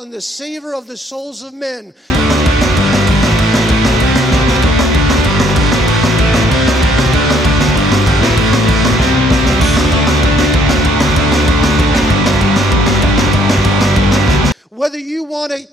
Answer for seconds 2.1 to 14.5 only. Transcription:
<<
  \new Staff \with { instrumentName = "Distorted electric guitar" } { \clef bass \time 4/4 \key g \dorian \tempo 4 = 193 <d a d'>4 <d a d'>8 <d a d'>8 <g, d g>4 <g, d g>8 <a, e a>8 | <a, e a>4 <a, e a>8 <a, e a>8 <c g c'>4 <c g c'>8 <c g c'>8 | <d a d'>4 <d a d'>8 <d a d'>8 <g, d g>4 <g, d g>8 <a, e a>8 | <a, e a>4 <a, e a>8 <a, e a>8 <c g c'>4 <c g c'>8 <c g c'>8 |
<d a d'>4 <d a d'>8 <d a d'>8 <g, d g>4 <g, d g>8 <a, e a>8 | <a, e a>4 <a, e a>8 <a, e a>8 <c g c'>4 <c g c'>8 <c g c'>8 | <d a d'>8 <d a d'>8 <d a d'>8 <d a d'>8 <d a d'>8 <d a d'>8 <d a d'>8 <d a d'>8 | <d a d'>8 <d a d'>8 <d a d'>8 <d a d'>8 <d a d'>8 <d a d'>8 <d a d'>8 <d a d'>8 |
<g, d g>8 <g, d g>8 <g, d g>8 <g, d g>8 <g, d g>8 <g, d g>8 <g, d g>8 <g, d g>8 | <g, d g>8 <g, d g>8 <g, d g>8 <g, d g>8 <g, d g>8 <g, d g>8 <g, d g>8 <g, d g>8 | }
  \new Staff \with { instrumentName = "Distorted electric guitar" } { \clef bass \time 4/4 \key g \dorian <d a d'>4 <d a d'>8 <d a d'>8 <g, d g>4 <g, d g>8 <a, e a>8 | <a, e a>4 <a, e a>8 <a, e a>8 <c g c'>4 <c g c'>8 <c g c'>8 | <d a d'>4 <d a d'>8 <d a d'>8 <g, d g>4 <g, d g>8 <a, e a>8 | <a, e a>4 <a, e a>8 <a, e a>8 <c g c'>4 <c g c'>8 <c g c'>8 |
<d a d'>4 <d a d'>8 <d a d'>8 <g, d g>4 <g, d g>8 <a, e a>8 | <a, e a>4 <a, e a>8 <a, e a>8 <c g c'>4 <c g c'>8 <c g c'>8 | <d a d'>8 <d a d'>8 <d a d'>8 <d a d'>8 <d a d'>8 <d a d'>8 <d a d'>8 <d a d'>8 | <d a d'>8 <d a d'>8 <d a d'>8 <d a d'>8 <d a d'>8 <d a d'>8 <d a d'>8 <d a d'>8 |
<g, d g>8 <g, d g>8 <g, d g>8 <g, d g>8 <g, d g>8 <g, d g>8 <g, d g>8 <g, d g>8 | <g, d g>8 <g, d g>8 <g, d g>8 <g, d g>8 <g, d g>8 <g, d g>8 <g, d g>8 <g, d g>8 | }
  \new Staff \with { instrumentName = "Distorted electric guitar" } { \clef bass \time 4/4 \key g \dorian <d a d'>2 <g, d g>4. <a, e a>8~ | <a, e a>2 <c g c'>2 | <d a d'>2 <g, d g>4. <a, e a>8~ | <a, e a>2 <c g c'>2 |
<d a d'>2 <g, d g>4. <a, e a>8~ | <a, e a>2 <c g c'>2 | <d a d'>4. <d a d'>4. <d a d'>4 | <d a d'>4. <d a d'>4. <d a d'>4 |
<g, d g>4. <g, d g>4. <g, d g>4 | <g, d g>4. <g, d g>4. <g, d g>4 | }
  \new Staff \with { instrumentName = "Picked electric bass" } { \clef bass \time 4/4 \key g \dorian d,4 d,8 f,,8 g,,8 g,,8 gis,,8 a,,8 | a,,8 a,,8 a,,8 b,,8 c,8 c,8 c,8 c,8 | d,4 d,8 d,8 g,,8 g,,8 g,,8 a,,8 | a,,8 a,,8 a,,8 a,,8 c,8 c,8 c,8 c,8 |
d,4 d,8 d,8 g,,8 g,,8 g,,8 a,,8 | a,,8 a,,8 a,,8 a,,8 c,8 c,8 c,8 cis,8 | d,4 d,8 d,8 d,8 d,8 d,4 | d,4 d,8 d,8 d,8 d,8 d,4 |
g,,4 g,,8 g,,8 g,,8 g,,8 g,,4 | g,,4 g,,8 g,,8 g,,8 g,,8 cis,4 | }
  \new DrumStaff \with { instrumentName = "Drums" } \drummode { \time 4/4 <cymc bd>8 sn8 <cymc bd>8 sn16 bd16 <cymc bd>8 sn8 <cymc bd>8 sn16 bd16 | <cymc bd>8 sn8 <cymc bd>8 sn16 bd16 <cymc bd>8 sn8 <bd sn>8 sn8 | <cymc bd>8 sn8 <cymc bd>8 sn16 bd16 <cymc bd>8 sn8 <cymc bd>8 sn16 bd16 | <cymc bd>8 sn8 <cymc bd>8 sn16 bd16 <cymc bd>8 sn8 <cymc bd>8 sn16 bd16 |
<cymc bd>8 sn8 <cymc bd>8 sn16 bd16 <cymc bd>8 sn8 <cymc bd>8 sn16 bd16 | <cymc bd>8 sn8 <cymc bd>8 sn16 bd16 <bd sn>4 <bd sn>8 sn8 | <cymc bd>8 sn16 bd16 <bd cymr>8 sn8 <bd cymr>8 sn8 <bd cymr>8 sn16 bd16 | <bd cymr>8 sn16 bd16 <bd cymr>8 sn8 <bd cymr>8 sn8 <bd cymr>8 sn16 bd16 |
<bd cymr>8 sn16 bd16 <bd cymr>8 sn8 <bd cymr>8 sn8 <bd cymr>8 sn16 bd16 | <bd cymr>8 sn16 bd16 <bd cymr>8 sn8 <bd cymr>8 sn8 <bd sn>8 sn8 | }
>>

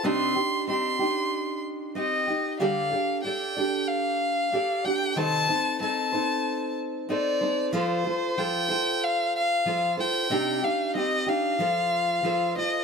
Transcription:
<<
  \new Staff \with { instrumentName = "Violin" } { \time 4/4 \key c \dorian \tempo 4 = 93 c'''4 c'''4. r8 ees''4 | f''4 g''4 f''4. g''8 | a''4 a''4. r8 d''4 | c''4 g''4 f''8 f''4 g''8~ |
g''8 f''8 ees''8 f''2 ees''8 | }
  \new Staff \with { instrumentName = "Steel-string acoustic guitar" } { \time 4/4 \key c \dorian <c c' d' ees' g'>8 <d' ees' g'>8 <c' d' ees' g'>8 <d' ees' g'>4. <c' ees' g'>8 <ees' g'>8 | <d g d' g' a' d''>8 <d' g' a' d''>8 <d' g' a' d''>8 <d' g' a' d''>4. <d' g' a' d''>8 <d' g' a' d''>8 | <c ees c' ees' a' c''>8 <c' ees' a' c''>8 <c' ees' a' c''>8 <c' ees' a' c''>4. <c' ees' a' c''>8 <c' ees' a' c''>8 | <f f' a' c''>8 <f' a' c''>8 <f f' a' c''>8 <f' a' c''>4. <f f' a' c''>8 <f' a' c''>8 |
<c c' d' ees' g'>8 <d' ees' g'>8 <c' ees' g'>8 <d' ees' g'>8 <f f' a' c''>4 <f f' a' c''>8 <f' a' c''>8 | }
>>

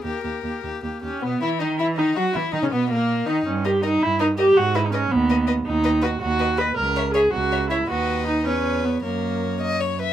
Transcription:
<<
  \new Staff \with { instrumentName = "Violin" } { \time 6/8 \key gis \minor \tempo 4. = 108 ais'4. r4. | b8 e'8 dis'8 e'8 dis'8 fis'8 | e'8 dis'16 cis'16 b8 ais4 dis'8 | r8 dis''8 dis''8 r8 dis''8 dis''8 |
r8 dis''8 dis''8 r8 dis''8 dis''8 | \key b \major r8 dis''8 dis''8 r8 dis''8 dis''8 | r8 e''8 e''8 r8 e''8 e''8 | dis''4. cis''4. |
cis''2~ cis''8 e''8 | }
  \new Staff \with { instrumentName = "Violin" } { \time 6/8 \key gis \minor g'8 g'8 g'8 g'8 g'8 g'8 | b8 e'8 dis'8 e'8 dis'8 fis'8 | e'8 dis'16 cis'16 b8 ais4 dis'8 | r8 ais'8 ais'8 r8 ais'8 ais'8 |
r8 b'8 b'8 r8 b'8 b'8 | \key b \major r8 b'8 b'8 r8 b'8 b'8 | r8 cis''8 cis''8 r8 cis''8 cis''8 | b'4. b'4. |
ais'4. dis''8 cis''8 b'8 | }
  \new Staff \with { instrumentName = "Viola" } { \time 6/8 \key gis \minor ais8 ais8 ais8 ais8 ais8 cis'8 | b8 e'8 dis'8 e'8 dis'8 fis'8 | e'8 dis'16 cis'16 b8 ais4 dis'8 | cis'8 g'8 dis'8 e'8 dis'8 g'8 |
fis'8 e'16 dis'16 cis'8 b4 r8 | \key b \major dis'4 fis'8 fis'4 b'8 | ais'4 gis'8 fis'4 e'8 | fis'4 dis'8 cis'4 b8 |
ais4. r4. | }
  \new Staff \with { instrumentName = "Cello" } { \clef bass \time 6/8 \key gis \minor dis,8 dis,8 dis,8 dis,8 dis,8 dis,8 | b,8 e8 dis8 e8 dis8 fis8 | e8 dis16 cis16 b,8 ais,4 dis8 | g,4. g,4. |
gis,4. dis,4. | \key b \major dis,4. dis,4. | cis,4. cis,4. | dis,4. e,4. |
fis,2~ fis,8 r8 | }
>>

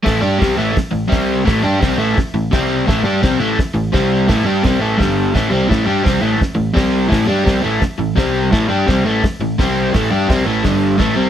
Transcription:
<<
  \new Staff \with { instrumentName = "Overdriven electric guitar" } { \clef bass \time 4/4 \key a \minor \tempo 4 = 170 <a, e a>8 <g d' g'>8 <c g c'>8 <a, e a>8 r8 <a, e>8 <c g c'>4 | <a, e a>8 <g d' g'>8 <c g c'>8 <a, e a>8 r8 <a, e>8 <c g c'>4 | <a, e a>8 <g d' g'>8 <c g c'>8 <a, e a>8 r8 <a, e>8 <c g c'>4 | <a, e a>8 <g d' g'>8 <c g c'>8 <a, e a>8 <g, d g>4 <a, e a>8 <c g c'>8 |
<a, e a>8 <g d' g'>8 <c g c'>8 <a, e a>8 r8 <a, e>8 <c g c'>4 | <a, e a>8 <g d' g'>8 <c g c'>8 <a, e a>8 r8 <a, e>8 <c g c'>4 | <a, e a>8 <g d' g'>8 <c g c'>8 <a, e a>8 r8 <a, e>8 <c g c'>4 | <a, e a>8 <g d' g'>8 <c g c'>8 <a, e a>8 <g, d g>4 <a, e a>8 <c g c'>8 | }
  \new Staff \with { instrumentName = "Picked electric bass" } { \clef bass \time 4/4 \key a \minor a,,8 g,8 c,8 a,,8 r8 a,,8 c,4 | a,,8 g,8 c,8 a,,8 r8 a,,8 c,4 | a,,8 g,8 c,8 a,,8 r8 a,,8 c,4 | a,,8 g,8 c,8 a,,8 g,,4 a,,8 c,8 |
a,,8 g,8 c,8 a,,8 r8 a,,8 c,4 | a,,8 g,8 c,8 a,,8 r8 a,,8 c,4 | a,,8 g,8 c,8 a,,8 r8 a,,8 c,4 | a,,8 g,8 c,8 a,,8 g,,4 a,,8 c,8 | }
  \new DrumStaff \with { instrumentName = "Drums" } \drummode { \time 4/4 <hho bd sn>4 <hho bd sn>4 <hho bd sn>4 <hho bd sn>4 | <hho bd sn>4 <hho bd sn>4 <hho bd sn>4 <hho bd sn>4 | <hho bd sn>4 <hho bd sn>4 <hho bd sn>4 <hho bd sn>4 | <hho bd sn>4 <hho bd sn>4 <hho bd sn>4 <hho bd sn>4 |
<hho bd sn>4 <hho bd sn>4 <hho bd sn>4 <hho bd sn>4 | <hho bd sn>4 <hho bd sn>4 <hho bd sn>4 <hho bd sn>4 | <hho bd sn>4 <hho bd sn>4 <hho bd sn>4 <hho bd sn>4 | <hho bd sn>4 <hho bd sn>4 <hho bd sn>4 <hho bd sn>4 | }
>>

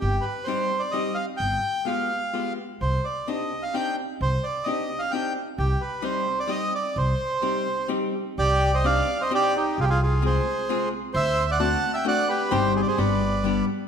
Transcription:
<<
  \new Staff \with { instrumentName = "Bandoneon" } { \time 3/4 \key c \minor \tempo 4 = 130 << { g'8 b'8 c''8. d''16 ees''8 f''8 | g''4 f''4. r8 | c''8 d''8 ees''8. f''16 g''8 r8 | c''8 d''8 ees''8. f''16 g''8 r8 |
g'8 b'8 c''8. d''16 ees''8 d''8 | c''2 r4 | d''8. ees''16 f''8. ees''16 d''8 g'8 | aes'32 g'32 aes'16 aes'8 c''4. r8 |
e''8. fis''16 a''8. g''16 fis''8 b'8 | c''8 c''32 d''32 c''16 d''4. r8 | } \\ { r2. | r2. | r2. | r2. |
r2. | r2. | g'8. c''16 d''8. c''16 g'8 ees'8 | f'16 f'16 f'8 aes'4. r8 |
c''8. d''16 fis''8. e''16 d''8 g'8 | g'8 aes'16 aes'16 b'4. r8 | } >> }
  \new Staff \with { instrumentName = "Hollow-body jazz guitar" } { \time 3/4 \key c \minor r4 <g c' ees' g'>8 r8 <g c' ees' g'>8 r8 | r4 <aes b f' g'>8 r8 <aes b f' g'>8 r8 | r4 <c' d' ees' g'>8 r8 <c' d' ees' g'>8 r8 | r4 <c' d' ees' g'>8 r8 <c' d' ees' g'>8 r8 |
r4 <g c' ees' g'>8 r8 <g c' ees' g'>8 r8 | r4 <g c' ees' g'>8 r8 <g c' ees' g'>8 r8 | r4 <c' d' ees' g'>8 r8 <c' d' ees' g'>8 r8 | r4 <aes c' f' aes'>8 r8 <aes c' f' aes'>8 r8 |
r4 <a c' d' fis'>8 r8 <a c' d' fis'>8 r8 | <g c' ees' g'>4 <g b d' g'>8 r8 <g b d' g'>8 r8 | }
  \new Staff \with { instrumentName = "Upright bass" } { \clef bass \time 3/4 \key c \minor g,,8 r2 r8 | g,,8 r2 r8 | c,8 r2 r8 | c,8 r2 r8 |
c,8 r2 r8 | c,8 r2 r8 | c,2 r4 | c,2 r4 |
d,2 r4 | g,,4 g,,2 | }
>>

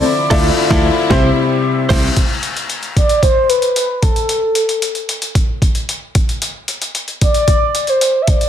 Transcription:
<<
  \new Staff \with { instrumentName = "Soft synth lead" } { \time 4/4 \key c \mixolydian \tempo 4 = 113 d''2~ d''8 r4. | \key d \dorian r4. d''8 c''8 b'4 a'8~ | a'4 r2. | r4. d''4~ d''16 c''8~ c''32 e''32 d''8 | }
  \new Staff \with { instrumentName = "Upright piano" } { \time 4/4 \key c \mixolydian r8 <e' f' a' d''>8 r16 <e' f' a'>8 r16 <c e' g' c'' e''>8 r4. | \key d \dorian r1 | r1 | r1 | }
  \new Staff \with { instrumentName = "Clean electric guitar" } { \time 4/4 \key c \mixolydian r8 <a d' e' a'>8 r16 <d f a d' e' a'>8 r16 <g c' e' c''>8 r4 <g c' e' c''>8 | \key d \dorian r1 | r1 | r1 | }
  \new Staff \with { instrumentName = "String section" } { \clef bass \time 4/4 \key c \mixolydian << { e'1 | \key d \dorian r1 | r1 | r1 | } \\ { <d f>2 <c g>2 | r1 | r1 | r1 | } >> }
  \new Staff \with { instrumentName = "Fingered electric bass" } { \clef bass \time 4/4 \key c \mixolydian r8 d,8 r16 d,8 r16 c,8 r4 c,8 | \key d \dorian r1 | r1 | r1 | }
  \new DrumStaff \with { instrumentName = "Drums" } \drummode { \time 4/4 r8 <cymc bd sn>8 r16 <bd sn>8. <bd sn>4 r8 <cymc bd sn>8 | <hh bd>8 hh16 hh16 hh16 hh16 <hh bd>16 hh16 <hh bd>8 hh16 hh16 hh8 <hh bd>16 hh16 | hh8 hh16 hh16 hh16 hh16 hh16 hh16 <hh bd>8 <hh bd>16 hh16 hh8 <hh bd>16 hh16 | hh8 hh16 hh16 hh16 hh16 <hh bd>16 hh16 <hh bd>8 hh16 hh16 hh8 <hh bd>16 hh16 | }
>>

